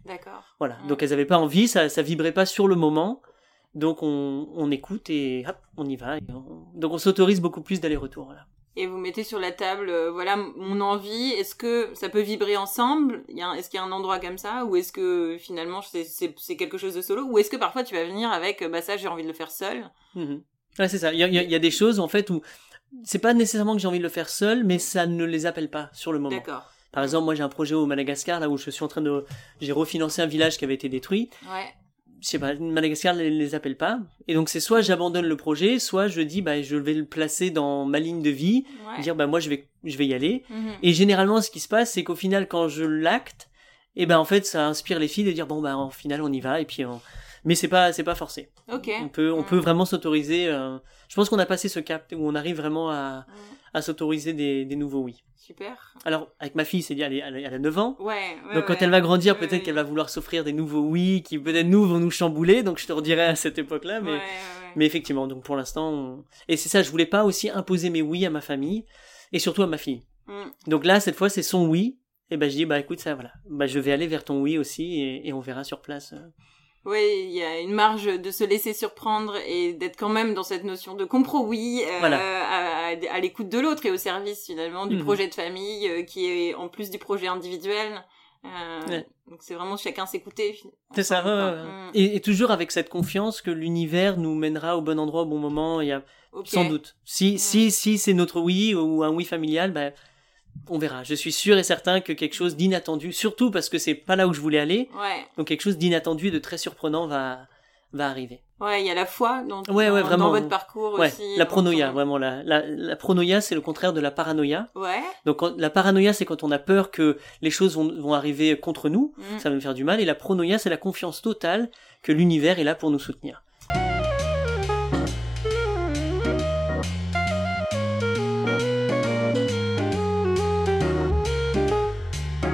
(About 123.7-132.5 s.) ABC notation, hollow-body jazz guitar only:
X:1
M:4/4
L:1/8
Q:"Swing" 1/4=136
K:Ebm
V:1 name="Hollow-body jazz guitar"
[E,G,DF] z4 [E,G,DF] z2 | z3 [^A,^D^F] z4 | z6 z [A,=DF] | z3 [A,=DF] z4 |
[E,G,DF] z2 [A,=DF] z3 [E,G,_DF] |]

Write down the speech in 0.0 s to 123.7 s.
d'accord Voilà. Mm. Donc elles avaient pas envie, ça, ça vibrait pas sur le moment, donc on, on écoute et hop, on y va. et on- Donc on s'autorise beaucoup plus d'aller-retour. Et vous mettez sur la table, euh, voilà mon envie. Est-ce que ça peut vibrer ensemble? Est-ce qu'il y a un endroit comme ça, ou est-ce que finalement c'est, c'est, c'est quelque chose de solo, ou est-ce que parfois tu vas venir avec, bah ça j'ai envie de le faire seul. Mhm. Ouais, c'est ça. Il y a, y a, des choses en fait où c'est pas nécessairement que j'ai envie de le faire seul, mais ça ne les appelle pas sur le moment. D'accord. Par exemple, moi j'ai un projet au Madagascar là où je suis en train de, j'ai refinancé un village qui avait été détruit. Ouais je sais pas, Madagascar ne les appelle pas. Et donc c'est soit j'abandonne le projet, soit je dis bah je vais le placer dans ma ligne de vie, dire bah moi je vais je vais y aller. Mhm. Et généralement ce qui se passe c'est qu'au final quand je l'acte, et eh ben en fait ça inspire les filles de dire bon bah en final on y va et puis mais c'est pas c'est pas forcé. On peut on peut vraiment s'autoriser. Euh, je pense qu'on a passé ce cap où on arrive vraiment à à s'autoriser des des nouveaux oui. Super. Alors, avec ma fille, c'est dire, elle, elle, a 9 ans. Ouais, Donc, quand elle va grandir, peut-être qu'elle va vouloir s'offrir des nouveaux oui, qui peut-être nous vont nous chambouler. Donc, je te redirai à cette époque-là. Mais, mais effectivement, donc pour l'instant, et c'est ça, je voulais pas aussi imposer mes oui à ma famille et surtout à ma fille. Mm. Donc là, cette fois, c'est son oui. Et ben, je dis, bah écoute, ça, voilà. Bah, je vais aller vers ton oui aussi et, et on verra sur place. Euh, oui, il y a une marge de se laisser surprendre et d'être quand même dans cette notion de compro oui euh, à, l'écoute de l'autre et au service finalement du mhm. projet de famille euh, qui est en plus du projet individuel. Euh, Donc c'est vraiment chacun s'écouter. C'est ça. Mm. et, toujours avec cette confiance que l'univers nous mènera au bon endroit au bon moment. Il y a sans doute. Si si si c'est notre oui ou un oui familial, bah on verra. Je suis sûr et certain que quelque chose d'inattendu, surtout parce que c'est pas là où je voulais aller. Ouais. Donc quelque chose d'inattendu et de très surprenant va va arriver. Ouais, il y a la foi dans, ouais, ouais, vraiment. dans votre parcours ouais, aussi. La pronoïa, vraiment. La, la, la pronoïa, c'est le contraire de la paranoïa. Ouais. Donc la paranoïa, c'est quand on a peur que les choses vont, vont arriver contre nous, mm. ça va nous faire du mal. Et la pronoïa, c'est la confiance totale que l'univers est là pour nous soutenir.